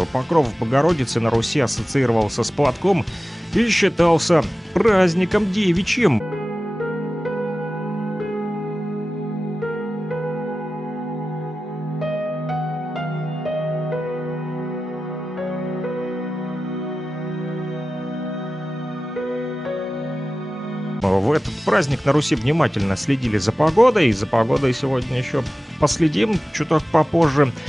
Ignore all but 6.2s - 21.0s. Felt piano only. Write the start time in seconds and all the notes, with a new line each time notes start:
Already playing: B4
6.32 G#4
6.79 A#4
7.25 B4
8.20 G#4
9.62 A#4
10.10 B4
12.01 D#5
12.49 F#5
12.96 F5
13.45 D#5
13.92 B4
15.37 C#5
15.84 B4
19.16 B4
19.65 C#5